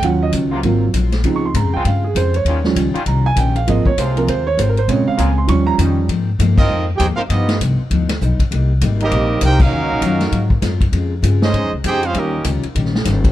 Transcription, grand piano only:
0.04 0.61 F#3 medium
0.04 0.61 C#4 soft
0.04 0.61 F4 medium
0.04 0.22 F#5 medium
0.23 0.29 D#5 medium
0.64 0.86 F#3 medium
0.64 0.86 A#3 soft
0.64 0.86 C4 soft
0.64 0.86 F4 medium
1.25 1.47 F3 medium
1.25 1.47 C4 soft
1.25 1.48 D#4 medium
1.36 1.45 C#6 medium
1.45 1.55 C6 medium
1.56 1.73 A#5 medium
1.74 1.85 G5 medium
1.86 2.03 F5 medium
2.04 2.15 G#4 medium
2.17 2.34 C5 medium
2.36 2.74 C#5 medium
2.66 2.83 F3 medium
2.66 2.84 G3 soft
2.66 2.84 C#4 medium
3.07 3.25 A#5 medium
3.26 3.37 G#5 loud
3.38 3.55 G5 medium
3.56 3.67 F5 medium
3.67 3.89 F3 medium
3.67 3.89 A#3 soft
3.67 3.90 C4 medium
3.67 3.86 D#5 medium
3.86 3.97 C#5 medium
3.99 4.16 C5 medium
4.17 4.27 F3 soft
4.17 4.27 A#3 soft
4.17 4.27 C4 soft
4.17 4.28 A#4 medium
4.29 4.46 C5 medium
4.47 4.58 C#5 loud
4.59 4.68 C5 medium
4.69 4.78 A#4 medium
4.79 4.88 C5 medium
4.88 5.46 C#3 medium
4.88 5.46 G#3 medium
4.88 5.46 C4 medium
4.88 5.07 C#5 medium
5.08 5.18 F5 medium
5.20 5.37 G#5 medium
5.38 5.49 C6 medium
5.47 6.05 F3 medium
5.47 6.06 G3 soft
5.47 6.06 C#4 medium
5.47 5.67 C#6 loud
5.67 5.74 A#5 loud

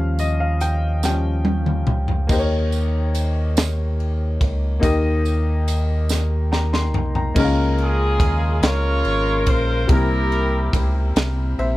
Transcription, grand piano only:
0.00 0.32 F3 medium
0.00 0.32 G3 soft
0.00 0.33 C#4 medium
0.00 0.21 F5 loud
0.19 0.41 D#5 medium
0.40 0.62 F5 medium
0.61 1.04 G5 medium
1.05 1.42 F3 soft
1.05 1.42 G3 soft
1.05 1.42 C#4 medium
1.05 2.27 G5 medium
2.27 3.53 D#3 medium
2.27 4.78 A#3 medium
2.27 4.79 D#4 medium
2.27 4.80 G4 medium
2.32 2.37 C5 medium
2.39 4.83 C#5 medium
4.80 6.05 D#3 medium
4.80 7.31 A#3 medium
4.80 7.31 D#4 medium
4.80 7.32 G4 medium
4.84 7.33 D#5 medium
6.52 6.72 G5 medium
6.52 6.72 A#5 medium
6.73 7.13 C6 medium
7.16 7.55 G5 medium
7.16 7.55 A#5 medium
7.34 8.59 C#3 medium
7.34 9.85 G#3 medium
7.34 9.85 A#3 medium
7.34 9.86 C#4 medium
7.34 7.43 D#4 medium
7.39 9.87 A#4 medium
7.44 9.90 F4 medium
9.87 11.12 C3 medium
9.87 11.77 G3 medium
9.87 11.77 A#3 medium
9.87 11.77 C4 medium
9.92 11.77 E4 medium
9.92 11.57 A#4 medium
11.59 11.77 C5 medium
11.59 11.77 E5 medium

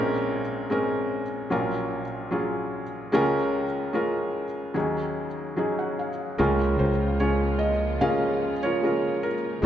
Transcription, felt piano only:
0.00 1.47 A#1 medium
0.00 1.47 A#2 medium
0.00 0.40 G#3 medium
0.00 0.41 C4 medium
0.00 0.41 C#4 medium
0.00 0.41 A#4 loud
0.70 1.21 G#3 medium
0.70 1.22 C4 medium
0.70 1.22 C#4 medium
0.70 1.22 A#4 medium
1.50 3.09 A#1 medium
1.50 3.09 A#2 medium
1.50 2.02 F#3 medium
1.50 2.02 C#4 medium
1.50 2.02 F4 medium
1.50 2.03 A#4 medium
2.31 2.82 F#3 medium
2.31 2.83 C#4 medium
2.31 2.83 F4 medium
2.31 2.83 G#4 medium
3.12 4.71 C#2 medium
3.12 4.71 C#3 medium
3.12 3.64 G#3 medium
3.12 3.64 C#4 medium
3.12 3.64 F4 medium
3.12 3.65 A#4 loud
3.93 4.45 G#3 medium
3.93 4.45 C#4 medium
3.93 4.45 F4 medium
3.93 4.46 A#4 medium
4.74 6.35 D#2 medium
4.74 6.35 D#3 medium
4.74 5.26 F#3 medium
4.74 5.26 C#4 medium
4.74 5.27 D#4 medium
4.74 5.27 G#4 medium
5.56 6.08 F#3 medium
5.56 6.09 C#4 medium
5.56 6.09 D#4 medium
5.56 6.09 G#4 medium
5.56 5.76 G#5 soft
5.79 5.97 F#5 soft
5.99 6.37 F5 soft
6.38 9.59 C#2 medium
6.38 9.59 C#3 medium
6.38 6.90 G#3 medium
6.38 6.90 C#4 medium
6.38 6.90 F4 medium
6.38 6.80 A#4 medium
6.79 7.21 C5 medium
7.20 7.71 G#3 medium
7.20 7.72 C#4 medium
7.20 7.72 F4 medium
7.20 7.58 C#5 medium
7.59 7.97 D#5 medium
8.01 8.52 G#3 medium
8.01 8.52 C#4 medium
8.01 8.53 F4 medium
8.01 9.60 G#4 medium
8.01 8.53 A#4 medium
8.01 8.58 F5 medium
8.63 8.83 F4 medium
8.63 8.83 A#4 medium
8.63 9.25 C#5 medium
8.82 9.33 G#3 medium
8.82 9.34 C#4 medium
8.82 9.34 F4 soft
8.82 9.22 A#4 medium
9.23 9.64 A#4 medium
9.62 9.65 G#3 medium

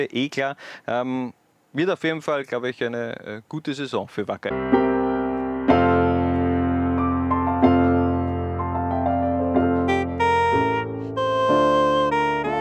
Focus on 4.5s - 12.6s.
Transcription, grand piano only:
4.50 5.65 C2 medium
4.50 5.65 C3 medium
4.50 4.72 C4 loud
4.50 4.73 G4 medium
4.50 4.73 A#4 medium
4.50 5.71 E5 loud
4.72 5.34 C4 medium
4.72 5.34 G4 medium
4.72 5.34 A#4 medium
4.72 5.34 G5 medium
5.68 7.58 F1 medium
5.68 7.58 F2 medium
5.68 6.30 C4 medium
5.68 6.30 F4 medium
5.68 6.31 A4 medium
5.68 6.31 F5 medium
6.98 7.28 D6 medium
7.31 7.45 A5 medium
7.31 7.45 C6 medium
7.47 7.62 F5 medium
7.47 7.77 A5 medium
7.62 9.52 F1 medium
7.62 9.52 F2 medium
7.62 8.24 C4 medium
7.62 8.24 F4 medium
7.62 8.24 A4 medium
7.62 8.24 F5 medium
8.59 8.73 A5 soft
8.59 8.74 C6 medium
8.75 8.90 F5 soft
8.75 8.90 A5 medium
8.91 9.06 E5 medium
8.91 9.06 G5 medium
9.06 9.21 D5 medium
9.06 9.22 F5 medium
9.23 9.38 D5 medium
9.39 9.61 A4 soft
9.39 9.70 C5 soft
9.54 10.48 F1 medium
9.54 10.48 F2 soft
9.54 10.17 C4 medium
9.54 10.17 F4 medium
9.54 9.62 G4 soft
9.54 10.17 F5 medium
9.62 10.21 A4 medium
10.52 11.46 A1 soft
10.52 11.46 A2 soft
10.52 11.14 A3 soft
10.52 11.14 C#4 soft
10.52 11.14 G4 soft
10.52 10.59 A4 soft
10.60 11.18 A#4 soft
11.48 12.60 D2 soft
11.48 12.60 D3 soft
11.48 12.11 A3 medium
11.48 12.11 D4 soft
11.48 12.11 F4 medium
11.48 12.12 D5 medium
12.45 12.60 A3 soft
12.45 12.60 D4 soft
12.45 12.60 F4 soft
12.45 12.54 E5 soft
12.53 12.60 F5 medium

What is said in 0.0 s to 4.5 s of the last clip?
Eh klar. Ähm, wird auf jeden Fall, glaube ich, eine äh, gute Saison für Wacker.